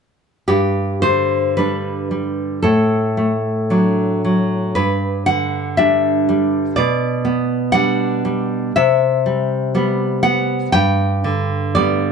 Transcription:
0.48 G2 G4
1.02 D3 C5
1.57 G3 D4 B4
2.11 G3
2.62 A2 A4
3.17 A3
3.70 F#3 D4
4.25 F#3
4.75 G2 B4
5.26 D3 F#5
5.77 G3 D4 E5
6.29 G3
6.76 B2 D5
7.25 B3
7.72 G3 D4 F#5
8.25 G3
8.76 C3 E5
9.26 G3
9.75 G3 B3
10.23 B3 F#5
10.72 G2 G5
11.24 D3
11.75 G3 B3 D5

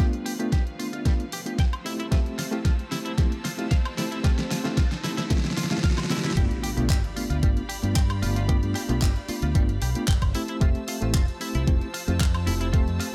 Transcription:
Already playing: F3 G3 B4, riser
0.00 A3 B3 D4 F4 F5
0.13 G2, closed hi-hat
0.26 G4, open hi-hat
0.39 B1 A3 B3 D4 F4 G4, closed hi-hat
0.52 G1 G4, kick, snare, closed hi-hat
0.67 closed hi-hat
0.79 A3 B3 D4 F4, muted fingered electric bass stroke, open hi-hat
0.93 D2 F4, closed hi-hat
1.05 G3 A3 B3 D4 F4, kick, snare, closed hi-hat
1.20 closed hi-hat
1.32 B1 G4, open hi-hat
1.45 A3 B3 D4 F4 G4, closed hi-hat
1.59 G5, kick, snare, closed hi-hat
1.73 closed hi-hat, high woodblock
1.85 F2 A3 C4 E4 G4 C5 A5 E6, open hi-hat
1.99 A1 E4, closed hi-hat
2.11 A3 C4 F4 G4 E5, kick, snare, closed hi-hat
2.26 closed hi-hat
2.39 F4, snare, open hi-hat
2.51 A1 A3 C4 E4 F4 G4, closed hi-hat
2.65 F4, kick, snare, closed hi-hat
2.79 closed hi-hat
2.91 A3 C4 E4 G4, snare, open hi-hat
3.05 C2 E4, closed hi-hat
3.17 F3 A3 C4 E4 G4, kick, snare, closed hi-hat
3.32 closed hi-hat
3.44 F4, snare, open hi-hat
3.57 F2 A3 C4 E4 F4 G4, closed hi-hat
3.71 F5, kick, snare, closed hi-hat
3.85 closed hi-hat, high woodblock
3.97 A3 C4 E4 G4, snare, open hi-hat
4.11 E4, closed hi-hat
4.24 A3 C4 F4 G4, kick, snare, closed hi-hat
4.38 F2, snare, closed hi-hat
4.51 F4, snare, open hi-hat
4.64 A1 A3 C4 E4 F4 G4, snare, closed hi-hat
4.77 F4, kick, snare, closed hi-hat
4.92 snare, closed hi-hat
5.03 A3 C4 E4 G4, snare, open hi-hat
5.17 C2 E4, snare, closed hi-hat
5.30 F3 A3 C4 E4 G4, kick, snare, closed hi-hat
5.38 snare
5.45 snare, closed hi-hat
5.51 snare
5.57 A1 F4, snare, open hi-hat
5.64 snare
5.71 A3 C4 E4 F4 G4, snare, closed hi-hat
5.77 snare
5.84 F5, kick, snare, closed hi-hat
5.91 snare
5.98 snare, closed hi-hat, high woodblock
6.04 snare
6.10 F2 A3 C4 E4 G4, snare, open hi-hat
6.17 snare
6.24 E4, snare, closed hi-hat
6.31 snare
6.37 G1 A3 B3 D4 F4 G4 D5 F5 B5, kick, closed hi-hat, impact
6.51 closed hi-hat
6.63 G4, open hi-hat
6.77 B1 A3 B3 D4 F4 G4, closed hi-hat
6.90 G1 G4, kick, clap, closed hi-hat
7.04 closed hi-hat
7.16 A3 B3 D4 F4, open hi-hat
7.30 D2 F4, closed hi-hat
7.43 G1 G3 A3 B3 D4 F4, kick, closed hi-hat
7.57 closed hi-hat
7.69 G4, open hi-hat
7.82 G2 A3 B3 D4 F4 G4, closed hi-hat
7.96 G5, kick, clap, closed hi-hat
8.10 closed hi-hat, high woodblock
8.22 G1 A3 B3 D4 F4, open hi-hat
8.36 F4, closed hi-hat
8.48 A3 B3 D4 F4 G4, kick, closed hi-hat
8.63 G2, closed hi-hat
8.75 G4, clap, open hi-hat
8.89 B1 A3 B3 D4 F4 G4, closed hi-hat
9.02 G1 G4, kick, clap, closed hi-hat
9.16 closed hi-hat
9.28 A3 B3 D4 F4, muted fingered electric bass stroke, open hi-hat
9.42 D2 F4, closed hi-hat
9.55 G1 G3 A3 B3 D4 F4, kick, closed hi-hat
9.69 closed hi-hat
9.82 B1 G4, open hi-hat
9.95 A3 B3 D4 F4 G4, muted fingered electric bass stroke, closed hi-hat
10.08 G1 G5, kick, clap, closed hi-hat
10.22 G1, kick, closed hi-hat, high woodblock
10.35 F3 A3 C4 E4 G4 C5 A5 E6, open hi-hat
10.48 E4, closed hi-hat
10.61 F1 A3 C4 F4 G4 E5, kick, closed hi-hat
10.75 closed hi-hat
10.88 F4, open hi-hat
11.01 A1 A3 C4 E4 F4 G4, closed hi-hat
11.14 F1 F4, kick, clap, closed hi-hat
11.28 closed hi-hat
11.40 A3 C4 E4 G4, open hi-hat
11.55 C2 E4, closed hi-hat
11.67 F1 F3 A3 C4 E4 G4, kick, closed hi-hat
11.81 closed hi-hat
11.94 F4, open hi-hat
12.08 F2 A3 C4 E4 F4 G4, closed hi-hat
12.21 F5, kick, clap, closed hi-hat
12.34 closed hi-hat, high woodblock
12.46 F1 A3 C4 E4 G4, open hi-hat
12.61 E4, closed hi-hat
12.73 A3 C4 F4 G4, kick, closed hi-hat
12.88 F2, closed hi-hat
13.00 F4, clap, open hi-hat

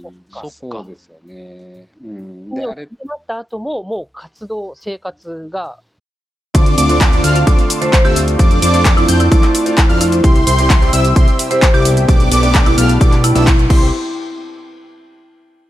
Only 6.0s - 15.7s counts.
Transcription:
6.54 D2 D3 A3 C4 D4 F4 A4 C5 D5 F5 A5 D6, kick, closed hi-hat, shaker
6.66 closed hi-hat, shaker
6.78 D2 C4 D4 F4 A4 D5 D6, open hi-hat, shaker
6.89 D3 A3 C4 D4 F4, closed hi-hat, shaker
7.01 kick, clap, closed hi-hat, shaker
7.12 D3 A3 C4 D4 F4, shaker
7.24 D2 C4 D4 F4 A4 F5 F6, open hi-hat, shaker
7.36 closed hi-hat, shaker
7.46 D2 D3 A3 C4 D4 F4 A4 D5 D6, kick, closed hi-hat, shaker
7.59 closed hi-hat, shaker
7.70 open hi-hat, shaker
7.81 D3 A3 C4 D4 F4 C5, closed hi-hat, shaker
7.93 C5, kick, clap, closed hi-hat, shaker
8.05 D2 C4 D4 F4 G4 A4 E5 E6, shaker
8.16 A3 C4 D4 F4, open hi-hat, shaker
8.28 closed hi-hat, shaker
8.39 F2 A3 C4 D4 F4 A4 D5 A5 D6, kick, closed hi-hat, shaker
8.51 closed hi-hat, shaker
8.62 F2 C4 D4 F4 A4 D5 D6, open hi-hat, shaker
8.73 A3 C4 D4 F4, closed hi-hat, shaker
8.85 kick, clap, closed hi-hat, shaker
8.96 A3 C4 D4 E4 F4, shaker
9.08 F2 C4 D4 F4 A4 G5 G6, open hi-hat, shaker
9.20 E4, closed hi-hat, shaker
9.31 F2 A3 C4 D4 F4 A4 D5 D6, kick, closed hi-hat, shaker
9.43 E4, clap, closed hi-hat, shaker
9.55 open hi-hat, shaker
9.65 A3 C4 D4 F4, closed hi-hat, shaker
9.78 kick, clap, closed hi-hat, shaker
9.89 F2 C4 D4 F4 A4 F5 F6, shaker
10.00 A3 C4 D4 E4 F4, open hi-hat, shaker
10.12 E4, closed hi-hat, shaker
10.23 C2 C3 G3 C4 E4 G4 C5 E5 G5 C6 E6, kick, closed hi-hat, shaker
10.36 closed hi-hat, shaker
10.47 C2 E4 G4 C5 C6, open hi-hat, shaker
10.58 C3 G3 C4 E4 G4, closed hi-hat, shaker
10.70 kick, clap, closed hi-hat, shaker
10.81 C3 G3 C4 E4 G4, shaker
10.93 C2 E4 G4 E5 E6, open hi-hat, shaker
11.05 closed hi-hat, shaker
11.15 C2 C3 G3 C4 E4 G4 C5 C6, kick, closed hi-hat, shaker
11.28 closed hi-hat, shaker
11.39 open hi-hat, shaker
11.50 C3 G3 C4 E4 G4 C5, closed hi-hat, shaker
11.62 kick, clap, closed hi-hat, shaker
11.74 C2 E4 G4 D5 D6, shaker
11.85 B2 G3 C4 E4 G4, open hi-hat, shaker
11.97 closed hi-hat, shaker
12.08 B1 B2 A3 B3 D4 G4 A4 B4 D5 A5 D6, kick, closed hi-hat, shaker
12.20 closed hi-hat, shaker
12.31 B1 B3 D4 G4 A4 D5 D6, open hi-hat, shaker
12.42 B2 A3 B3 D4 G4, closed hi-hat, shaker
12.55 kick, clap, closed hi-hat, shaker
12.65 B2 A3 B3 D4 E4 G4, closed hi-hat, shaker
12.78 B1 B3 D4 G4 A4 F5 F6, open hi-hat, shaker
12.89 closed hi-hat, shaker
13.00 B1 B2 A3 B3 D4 G4 A4 D5 D6, kick, closed hi-hat, shaker
13.12 clap, closed hi-hat, shaker
13.24 E4, open hi-hat, shaker
13.35 B1 B2 A3 B3 D4 E4 G4 A4 E5 E6, closed hi-hat, shaker
13.47 kick, clap, closed hi-hat, shaker
13.59 shaker
13.68 C2 G3 C4 E4 G4 C5 E5 G5 C6, kick, crash

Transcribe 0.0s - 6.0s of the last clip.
そっか。そうですよね。うん、でであれなった後ももう活動生活が